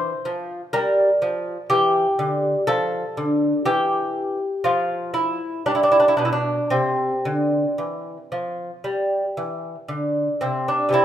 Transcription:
0.00 0.12 E3 medium
0.00 0.70 C5 medium
0.25 0.60 F3 medium
0.73 1.08 G3 medium
0.73 1.66 A#4 medium
1.22 1.56 F3 medium
1.70 2.05 E3 medium
1.70 2.64 G4 medium
2.19 2.54 D3 medium
2.67 3.03 F3 medium
2.67 3.61 A4 medium
3.17 3.52 D3 medium
3.65 4.37 E3 medium
3.65 4.60 G4 medium
4.64 5.38 F3 medium
4.64 5.13 F4 medium
5.14 5.64 E4 medium
5.66 6.04 G3 medium
5.66 5.74 D4 medium
5.75 5.83 E4 medium
5.83 5.91 D4 medium
5.92 5.99 E4 medium
6.00 6.08 D4 medium
6.08 6.16 E4 medium
6.17 6.57 B2 medium
6.17 6.25 D4 medium
6.25 6.32 E4 medium
6.33 6.70 D4 medium
6.70 7.10 C3 medium
6.70 9.84 C4 medium
7.25 7.64 D3 medium
7.78 8.17 E3 soft
8.32 8.70 F3 medium
8.84 9.22 G3 soft
9.37 9.75 E3 soft
9.88 10.27 D3 medium
10.41 10.80 C3 soft
10.41 10.68 C4 medium
10.68 10.93 D4 medium
10.89 11.05 C3 soft
10.89 11.05 G3 soft
10.89 11.05 C4 soft
10.94 11.05 E4 medium

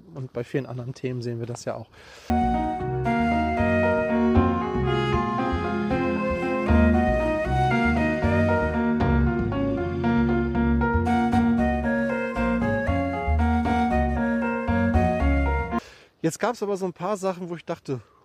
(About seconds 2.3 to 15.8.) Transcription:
2.30 4.33 D#3 medium
2.30 4.33 A#3 medium
2.30 2.43 F#4 medium
2.30 4.33 F#4 medium
2.30 2.80 F#5 medium
2.41 2.64 A#1 medium
2.54 2.69 D#4 medium
2.80 3.03 C2 medium
2.80 2.95 F#4 medium
3.05 3.21 A#3 medium
3.05 3.59 F5 medium
3.19 3.53 D#2 medium
3.31 3.47 D#4 medium
3.31 frame drum soft
3.57 3.92 F#2 medium
3.57 3.73 A#3 medium
3.57 4.16 D#5 medium
3.83 3.98 A#4 medium
3.97 4.31 D#2 medium
4.09 4.25 A#3 medium
4.09 4.37 F#4 medium
4.35 4.58 F2 medium
4.35 6.66 C3 medium
4.35 6.66 G#3 medium
4.35 4.50 C4 medium
4.35 6.66 F4 medium
4.35 4.63 F4 medium
4.35 frame drum medium
4.61 4.86 F#4 medium
4.61 4.76 G#4 medium
4.74 5.08 C2 medium
4.86 5.02 F4 medium
4.86 5.14 G#4 loud
5.13 5.47 A#2 medium
5.13 5.40 F4 medium
5.13 5.28 G#4 medium
5.38 5.53 C4 medium
5.38 5.77 G#4 medium
5.52 5.86 F2 medium
5.64 5.80 F4 medium
5.64 frame drum soft
5.90 6.13 F2 loud
5.90 6.06 C4 medium
5.90 6.68 C5 medium
6.16 6.31 C5 medium
6.30 6.52 F2 medium
6.42 6.57 C4 medium
6.66 7.02 D#2 medium
6.66 8.98 D#3 medium
6.66 6.83 A#3 medium
6.66 11.29 A#3 medium
6.66 8.98 F#4 medium
6.66 6.93 D#5 medium
6.66 frame drum medium
6.93 7.09 F#4 medium
6.93 7.46 D#5 medium
7.07 7.29 A#1 medium
7.20 7.35 D#4 medium
7.45 7.68 C2 medium
7.45 7.60 F#4 medium
7.45 7.72 F#5 loud
7.71 7.86 A#3 medium
7.71 7.99 F5 loud
7.84 8.18 D#2 medium
7.96 8.11 D#4 medium
7.96 8.21 D#5 medium
7.96 frame drum soft
8.22 8.57 F#2 medium
8.22 8.37 A#3 medium
8.22 8.76 D#5 medium
8.48 8.64 A#4 medium
8.61 8.95 D#2 medium
8.74 8.89 A#3 medium
9.00 9.23 C#2 loud
9.00 11.30 C#3 medium
9.00 9.15 A#3 medium
9.00 11.30 F4 medium
9.00 frame drum medium
9.27 9.41 F4 medium
9.39 9.73 G#1 medium
9.52 9.67 C#4 medium
9.77 10.11 F2 medium
9.77 9.92 F4 medium
10.03 10.19 A#3 medium
10.03 frame drum soft
10.16 10.50 C#2 medium
10.29 10.44 F4 medium
10.29 frame drum medium
10.54 10.77 C#2 medium
10.54 10.70 A#3 medium
10.54 frame drum soft
10.81 10.96 A#4 medium
10.81 frame drum soft
10.93 11.16 F2 medium
11.06 11.22 A#3 medium
11.06 11.30 F#5 medium
11.32 11.44 D#2 medium
11.32 11.47 A#3 medium
11.32 11.38 F#5 medium
11.32 frame drum medium
11.58 11.80 C#2 medium
11.58 11.73 F#4 medium
11.58 11.82 D#5 medium
11.84 11.99 A#3 medium
11.84 12.11 C#5 medium
11.84 frame drum soft
12.09 12.25 A#4 medium
12.09 12.34 C5 medium
12.35 12.58 A#1 medium
12.35 12.51 A#3 medium
12.35 12.59 C5 medium
12.61 12.73 G#1 medium
12.61 12.76 G#4 medium
12.61 12.89 C#5 medium
12.61 frame drum soft
12.87 13.21 F2 medium
12.87 13.02 C#4 medium
12.87 13.38 F5 medium
13.13 13.28 G#4 medium
13.26 13.60 D#2 medium
13.38 13.54 A#3 medium
13.38 13.62 F#5 medium
13.64 13.76 D#2 medium
13.64 13.80 A#3 medium
13.64 13.88 F#5 medium
13.64 frame drum medium
13.90 14.13 C#2 medium
13.90 14.06 F#4 medium
13.90 14.08 D#5 medium
14.09 14.17 D#5 medium
14.16 14.32 A#3 medium
14.16 14.43 C#5 medium
14.16 frame drum soft
14.42 14.57 A#4 medium
14.42 14.69 C5 medium
14.68 14.90 F#2 medium
14.68 14.83 A#3 medium
14.68 14.93 C#5 medium
14.94 15.05 F2 loud
14.94 15.09 F#4 medium
14.94 15.22 D#5 medium
14.94 frame drum soft
15.20 15.54 C#2 medium
15.20 15.35 C#4 medium
15.20 15.78 F5 medium
15.46 15.61 A#4 medium
15.59 15.79 F2 medium
15.71 15.79 A#3 medium
15.71 15.79 F4 medium

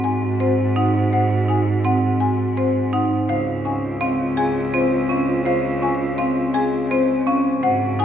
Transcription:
0.00 3.18 G#2 medium
0.00 0.28 G#5 medium
0.05 0.17 F#4 medium
0.23 0.35 F#4 medium
0.40 0.64 C4 medium
0.40 0.54 F#4 medium
0.40 0.64 C5 medium
0.60 0.72 F#4 medium
0.76 1.00 D#4 medium
0.76 0.90 F#4 medium
0.76 1.00 F#5 medium
0.94 1.07 F#4 medium
1.13 1.26 F#4 medium
1.13 1.36 C5 medium
1.13 1.36 F#5 medium
1.30 1.43 F#4 medium
1.48 1.72 D#4 medium
1.48 1.61 F#4 medium
1.48 1.72 G#5 medium
1.66 1.79 F#4 medium
1.84 2.08 C4 medium
1.84 1.98 F#4 medium
1.84 2.08 F#5 medium
2.02 2.15 F#4 medium
2.20 2.33 F#4 soft
2.20 2.44 G#5 medium
2.38 2.51 F#4 medium
2.56 2.81 C4 medium
2.56 2.69 F#4 medium
2.56 2.81 C5 medium
2.75 2.88 F#4 soft
2.93 3.17 D#4 medium
2.93 3.05 F#4 soft
2.93 3.17 F#5 medium
3.29 7.52 C#2 medium
3.29 3.42 F4 soft
3.29 3.53 C5 medium
3.29 3.53 F5 medium
3.47 3.60 F4 soft
3.65 3.89 C#4 medium
3.65 3.78 F4 soft
3.65 3.89 G#5 medium
3.83 3.96 F4 medium
4.01 4.25 C4 medium
4.01 4.15 F4 medium
4.01 4.25 F5 medium
4.20 4.33 F4 medium
4.37 4.50 F4 medium
4.37 4.61 G#4 medium
4.37 4.61 G#5 medium
4.56 4.68 F4 medium
4.74 4.97 C4 medium
4.74 4.87 F4 medium
4.74 4.97 C5 medium
4.92 5.05 F4 medium
5.09 5.33 C#4 medium
5.09 5.23 F4 medium
5.09 5.34 F5 medium
5.29 5.41 F4 medium
5.45 5.59 F4 medium
5.45 5.69 C5 medium
5.45 5.70 F5 medium
5.64 5.77 F4 medium
5.82 6.06 C#4 medium
5.82 5.95 F4 medium
5.82 6.06 G#5 medium
6.00 6.13 F4 medium
6.18 6.42 C4 medium
6.18 6.31 F4 medium
6.18 6.42 F5 medium
6.36 6.49 F4 medium
6.54 6.68 F4 medium
6.54 6.78 G#4 medium
6.54 6.78 G#5 medium
6.74 6.86 F4 medium
6.91 7.14 C4 medium
6.91 7.04 F4 medium
6.91 7.14 C5 medium
7.09 7.22 F4 soft
7.27 7.50 C#4 medium
7.27 7.40 F4 soft
7.27 7.51 F5 medium
7.63 8.05 G#2 medium
7.63 7.76 F#4 soft
7.63 7.87 C5 medium
7.63 7.87 F#5 medium
7.82 7.94 F#4 soft
7.99 8.05 D#4 medium
7.99 8.05 F#4 medium
7.99 8.05 G#5 medium

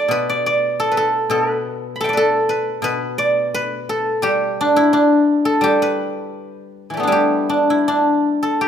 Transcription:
0.00 1.79 G4 medium
0.00 0.79 A4 medium
0.00 0.29 D5 medium
0.08 1.28 B2 soft
0.08 0.91 B4 medium
0.29 0.46 D5 medium
0.46 2.08 D5 medium
0.80 0.97 A4 medium
0.92 1.30 B4 soft
0.97 1.31 A4 medium
1.30 2.81 B2 soft
1.30 1.51 A4 medium
1.51 2.13 B4 medium
1.96 3.30 B5 soft
2.01 2.17 A4 medium
2.01 3.59 G5 soft
2.01 3.46 A5 soft
2.05 3.18 D5 soft
2.05 3.77 E5 soft
2.13 2.49 B4 soft
2.17 3.89 A4 medium
2.49 2.84 B4 medium
2.82 4.92 B2 soft
2.82 3.54 B4 medium
3.18 5.03 D5 medium
3.54 5.59 B4 medium
3.89 5.45 A4 medium
4.22 5.60 G3 medium
4.22 5.63 G4 medium
4.61 4.93 D4 medium
4.76 7.08 E4 medium
4.93 7.03 D4 medium
5.45 7.65 A4 medium
5.61 6.92 G3 soft
5.61 7.12 G4 medium
5.82 7.86 B4 medium
6.90 7.09 E3 soft
6.90 7.07 G3 soft
6.97 8.67 A3 soft
6.97 8.67 B3 soft
7.03 7.49 D4 soft
7.07 8.67 G3 soft
7.07 7.70 E4 soft
7.12 8.61 G4 medium
7.49 7.87 D4 medium
7.70 8.67 E4 soft
7.88 8.67 D4 medium
8.43 8.67 A4 medium
8.61 8.67 G4 medium

